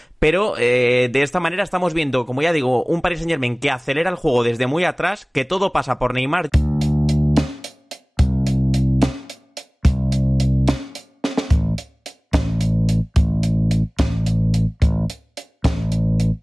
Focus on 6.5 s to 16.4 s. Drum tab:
HH |x-x-x-x-x-x-|x-x-x-x-x-x-|x-x-x-x-x---|x-x-x-x-x-x-|
SD |------o-----|------o-----|------o---oo|------o-----|
BD |o-----------|o-----------|o-----------|o-----o-----|

HH |x-x-x-x-x-x-|x-x-x-x-x-x-|
SD |------o-----|------o-----|
BD |o-----o-----|o-----o-----|